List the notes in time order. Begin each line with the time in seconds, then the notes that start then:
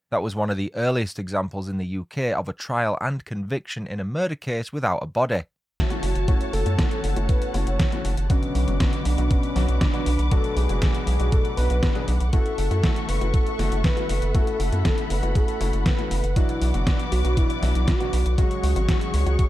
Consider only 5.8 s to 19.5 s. Already playing: F#4 C#5 E5 A5
5.90 A3 C#4 E4 F#4, closed hi-hat
6.03 F#1, open hi-hat
6.15 F#1, closed hi-hat
6.28 A3 C#4 E4 F#4 C#5 F#5, kick, closed hi-hat
6.41 closed hi-hat
6.53 F#1 A4, open hi-hat
6.66 F#2 A3 C#4 E4 F#4, closed hi-hat
6.79 kick, snare, closed hi-hat
6.91 closed hi-hat
7.04 F#1, open hi-hat
7.16 F#1 A3 C#4 E4 F#4, closed hi-hat
7.29 B4, kick, closed hi-hat
7.42 closed hi-hat
7.54 F#1 A3 C#4 E4 F#4 C#5, open hi-hat
7.67 F#1, closed hi-hat
7.79 kick, snare, closed hi-hat
7.92 A3 C#4 E4 F#4, closed hi-hat
8.05 F#1, open hi-hat
8.17 F#1, closed hi-hat
8.30 B2 D3 F#3 B3 C#4 F#4 B4 F#5 D6, kick, closed hi-hat
8.43 closed hi-hat
8.55 B1, open hi-hat
8.68 F#1 B2 D3 F#3 B3 F#4, closed hi-hat
8.80 kick, snare, closed hi-hat
8.93 closed hi-hat
9.05 B1 D4, open hi-hat
9.18 B1 B2 F#3 B3 D4 F#4, closed hi-hat
9.30 C#4, kick, closed hi-hat
9.43 closed hi-hat
9.56 B1 B2 F#3 B3 D4 F#4, snare, open hi-hat
9.68 B1, closed hi-hat
9.81 D4, kick, snare, closed hi-hat
9.94 B2 F#3 B3 D4 F#4, closed hi-hat
10.06 B1, open hi-hat
10.19 B1, closed hi-hat
10.31 B2 F#3 B3 D4 F#4 A4, kick, closed hi-hat
10.44 closed hi-hat
10.56 B1 G#4, open hi-hat
10.69 F#1 B2 F#3 B3 D4 F#4, closed hi-hat
10.82 kick, snare, closed hi-hat
10.94 closed hi-hat
11.07 B1 G#4, open hi-hat
11.20 B1 B2 F#3 B3 D4 F#4, closed hi-hat
11.32 A4, kick, closed hi-hat
11.45 closed hi-hat
11.57 B1 B2 F#3 B3 D4 F#4 B4, open hi-hat
11.70 B1 B2 F#3 B3 D4 F#4, closed hi-hat
11.83 kick, snare, closed hi-hat
11.95 B2 F#3 B3 D4 G#4, closed hi-hat
12.08 B1, open hi-hat
12.21 B1, closed hi-hat
12.33 A3 C#4 E4 F#4 A4 E5 C#6, kick, closed hi-hat
12.46 closed hi-hat
12.58 F#1, open hi-hat
12.71 F#2 A3 C#4 E4 F#4, closed hi-hat
12.84 kick, snare, closed hi-hat
12.96 closed hi-hat
13.08 F#1 B4, open hi-hat
13.21 F#1 A3 C#4 E4 F#4, closed hi-hat
13.34 A4, kick, closed hi-hat
13.47 closed hi-hat
13.59 F#1 A3 C#4 E4 F#4, snare, open hi-hat
13.72 F#1, closed hi-hat
13.84 B4, kick, snare, closed hi-hat
13.97 A3 C#4 E4 F#4, closed hi-hat
14.09 F#1, open hi-hat
14.22 F#1, closed hi-hat
14.35 A3 C#4 E4 F#4 A4 B5, kick, closed hi-hat
14.47 closed hi-hat
14.60 F#1, open hi-hat
14.72 F#2 A3 C#4 E4 F#4, closed hi-hat
14.85 kick, snare, closed hi-hat
14.98 closed hi-hat
15.10 F#1 B4, open hi-hat
15.23 F#1 A3 C#4 E4 F#4, closed hi-hat
15.35 A4, kick, closed hi-hat
15.48 closed hi-hat
15.61 F#1 A3 C#4 E4 F#4, open hi-hat
15.73 F#1, closed hi-hat
15.86 B4, kick, snare, closed hi-hat
15.98 A3 C#4 E4 F#4, closed hi-hat
16.11 F#1, open hi-hat
16.24 F#1, closed hi-hat
16.36 B2 F#3 B3 D4 E4 F#4 B4 D5 D6, kick, closed hi-hat
16.49 closed hi-hat
16.61 B1, open hi-hat
16.74 F#1 B2 F#3 B3 D4 F#4, closed hi-hat
16.87 kick, snare, closed hi-hat
16.99 closed hi-hat
17.12 B1 F#4, open hi-hat
17.25 B1 B2 F#3 B3 D4 F#4, closed hi-hat
17.37 E4, kick, closed hi-hat
17.50 closed hi-hat
17.62 B1 B2 F#3 B3 D4 F#4, snare, open hi-hat
17.75 B1, closed hi-hat
17.88 F#4, kick, snare, closed hi-hat
18.00 B2 F#3 B3 D4 F#4, closed hi-hat
18.13 B1, open hi-hat
18.26 B1, closed hi-hat
18.38 C#3 F#3 G#3 C#4 F#4 G#4 C#5 C#6, kick, closed hi-hat
18.51 closed hi-hat
18.63 C#2, open hi-hat
18.76 G#1 C#3 F#3 G#3 C#4 F#4, closed hi-hat
18.89 kick, snare, closed hi-hat
19.01 closed hi-hat
19.14 C#2, open hi-hat
19.26 C#2 C#3 F#3 G#3 C#4 F#4, closed hi-hat
19.39 kick, closed hi-hat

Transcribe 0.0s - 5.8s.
That was one of the earliest examples in the UK of a trial and conviction in a murder case without a body.